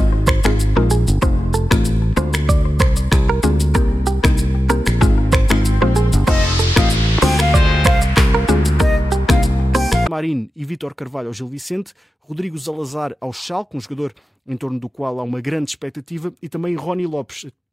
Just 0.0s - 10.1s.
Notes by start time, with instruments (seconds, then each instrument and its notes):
Already playing: fingered electric bass G#1, synth pluck G#3 C4 D#4 F4
0.27 clean electric guitar C5, finger snap, kick, cross-stick, shaker
0.44 fingered electric bass G#1, synth pluck G#3 C4 D#4 F4, clean electric guitar G#4, finger snap, cross-stick, shaker
0.60 shaker
0.76 fingered electric bass A#1, synth pluck G#3 C4 D#4 F4, clean electric guitar A#4
0.90 clean electric guitar G#4, shaker
1.08 fingered electric bass G1, shaker
1.22 fingered electric bass F1, synth pluck A3 C4 D#4 F4, clean electric guitar C5, kick, swell, shaker
1.54 clean electric guitar A4, shaker
1.71 fingered electric bass A1, synth pluck A3 C4 D#4 F4, finger snap, kick, cross-stick, shaker
1.85 shaker
2.16 fingered electric bass D2, synth pluck G#3 C4 D4 F4, clean electric guitar C5, shaker
2.34 finger snap, cross-stick, shaker
2.49 clean electric guitar D5, kick, shaker
2.79 fingered electric bass C2, clean electric guitar C5, finger snap, kick, cross-stick, shaker
2.96 shaker
3.12 fingered electric bass C2, finger snap, kick, cross-stick, shaker
3.29 clean electric guitar A#4
3.43 fingered electric bass D2, synth pluck G#3 C4 D4 F4, clean electric guitar G#4, shaker
3.60 shaker
3.75 fingered electric bass C2, synth pluck A#3 C4 D#4 G4, clean electric guitar A#4, kick, shaker
4.06 clean electric guitar G4, shaker
4.24 fingered electric bass C2, synth pluck A#3 C4 D#4 G4, finger snap, kick, cross-stick, shaker
4.38 shaker
4.69 synth pluck A#3 C4 D#4 G4, clean electric guitar A#4, shaker
4.86 fingered electric bass A#1, finger snap, cross-stick, shaker
5.01 fingered electric bass G#1, synth pluck G#3 C4 D#4 F4, clean electric guitar G#4, kick, shaker
5.32 clean electric guitar C5, finger snap, kick, cross-stick, shaker
5.49 fingered electric bass G#1, synth pluck G#3 C4 D#4 F4, clean electric guitar A#4, finger snap, cross-stick, shaker
5.65 shaker
5.81 fingered electric bass A#1, synth pluck G#3 C4 D#4 F4, clean electric guitar C5
5.96 clean electric guitar G#4, shaker
6.13 fingered electric bass G1, shaker
6.27 fingered electric bass F1, horn section F3 D#4 A4, synth pluck A3 C4 D#4 F4, clean electric guitar C5, flute D#5, kick, downlifter, shaker
6.59 clean electric guitar A4, shaker
6.76 fingered electric bass A1, horn section G3 D#4 G4, synth pluck A3 C4 D#4 F4, flute F5, finger snap, kick, cross-stick, shaker
6.90 shaker
7.22 fingered electric bass D2, horn section F3 D4 G#4, synth pluck G#3 C4 D4 F4, clean electric guitar C5, flute G5, open hi-hat, shaker
7.39 flute F5, finger snap, cross-stick, shaker
7.54 horn section G#3 F4 C5, clean electric guitar D5, kick, shaker
7.85 fingered electric bass C2, clean electric guitar C5, flute F5, finger snap, kick, cross-stick, shaker
8.01 shaker
8.17 fingered electric bass C2, finger snap, kick, cross-stick, clap, shaker
8.34 clean electric guitar A#4
8.48 fingered electric bass D2, synth pluck G#3 C4 D4 F4, clean electric guitar G#4, shaker
8.65 shaker
8.80 fingered electric bass C2, synth pluck A#3 C4 D#4 G4, clean electric guitar A#4, flute D#5, kick, shaker
9.12 clean electric guitar G4, shaker
9.29 fingered electric bass C2, synth pluck A#3 C4 D#4 G4, flute F5, finger snap, kick, cross-stick, shaker
9.43 shaker
9.75 synth pluck A#3 C4 D#4 G4, clean electric guitar C5, flute G5, open hi-hat, shaker
9.91 fingered electric bass A#1, flute F5, finger snap, cross-stick, shaker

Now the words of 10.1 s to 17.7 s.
Marin e Vitor Carvalho ao Gil Vicente, Rodrigo Zalazar ao Schalke, um jogador em torno do qual há uma grande expectativa, e também Rony Lopes,